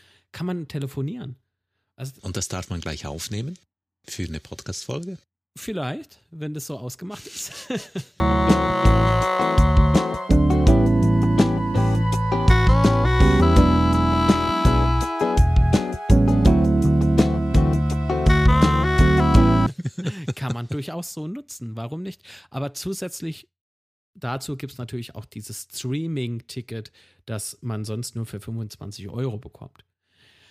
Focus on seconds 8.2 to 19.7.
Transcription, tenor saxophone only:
8.20 10.27 F#3 loud
12.50 12.67 F#4 medium
12.69 13.07 C#4 medium
13.05 13.39 F#4 medium
13.42 13.93 E4 medium
13.94 15.34 E4 loud
18.29 18.46 F#4 medium
18.48 18.86 C4 loud
18.84 19.22 F#4 medium
19.20 19.66 E4 medium

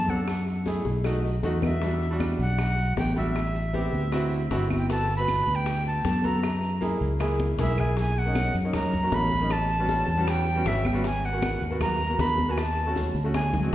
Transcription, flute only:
0.00 0.11 A5 loud
0.10 0.67 F#5 medium
1.64 2.17 E5 medium
2.41 2.94 F#5 medium
2.98 3.16 G5 medium
3.17 4.67 E5 medium
4.78 4.90 G5 medium
4.91 5.14 A5 medium
5.17 5.57 B5 loud
5.55 5.87 G5 medium
5.87 6.26 A5 medium
6.25 6.82 A#5 medium
7.61 7.82 E5 medium
7.80 7.98 G#5 medium
7.99 8.20 G#5 medium
8.19 8.56 F#5 medium
8.76 9.16 A#5 medium
9.14 9.54 B5 loud
9.52 10.31 A5 loud
10.30 10.69 G5 loud
10.67 10.88 E5 medium
10.87 11.05 G5 medium
11.06 11.27 G#5 loud
11.25 11.63 F#5 medium
11.82 12.17 A#5 loud
12.20 12.52 B5 loud
12.51 12.60 G#5 medium
12.59 13.08 A5 medium
13.35 13.71 G#5 medium

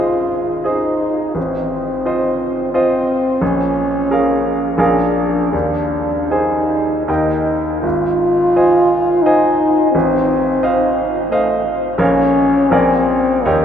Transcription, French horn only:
0.00 0.69 F4 medium
0.68 1.36 D#4 soft
1.37 2.71 C4 soft
2.73 3.44 C4 medium
3.42 4.51 C#4 medium
4.79 5.49 D4 medium
5.53 6.32 D4 soft
6.30 7.06 D#4 soft
7.06 7.82 D#4 soft
7.82 9.24 F4 medium
9.23 9.91 D#4 medium
9.92 11.02 C4 medium
11.30 11.62 A3 soft
11.99 12.72 C#4 medium
12.71 13.44 C4 medium
13.43 13.64 A#3 soft

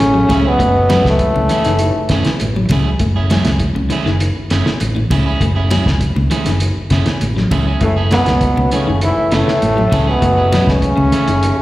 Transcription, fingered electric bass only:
0.01 0.24 A1 medium
0.30 0.53 C#2 medium
0.60 0.95 F#1 loud
1.05 1.28 C#2 medium
1.36 1.47 C#2 medium
1.67 1.90 F#1 loud
1.97 muted fingered electric bass stroke soft
2.10 2.22 F#1 medium
2.27 muted fingered electric bass stroke soft
2.41 2.64 A1 medium
2.70 2.93 C#2 medium
3.00 3.35 F#1 loud
3.47 3.70 C#2 medium
3.77 3.88 C#2 medium
4.06 4.29 F#1 loud
4.37 muted fingered electric bass stroke soft
4.51 4.63 F#1 medium
4.81 5.04 A1 medium
5.11 5.34 C#2 medium
5.41 5.76 F#1 loud
5.86 6.09 C#2 medium
6.17 6.28 C#2 medium
6.47 6.70 F#1 medium
6.77 muted fingered electric bass stroke soft
6.91 7.03 F#1 medium
7.07 muted fingered electric bass stroke soft
7.22 7.45 A1 medium
7.51 7.75 C#2 medium
7.81 8.17 F#1 loud
8.27 8.50 C#2 medium
8.58 8.69 C#2 medium
8.88 9.11 F#1 medium
9.18 muted fingered electric bass stroke soft
9.32 9.44 F#1 medium
9.63 9.86 A1 medium
9.92 10.15 C#2 medium
10.22 10.57 F#1 loud
10.67 10.91 C#2 medium
10.98 11.10 C#2 medium
11.28 11.51 F#1 loud
11.58 muted fingered electric bass stroke soft

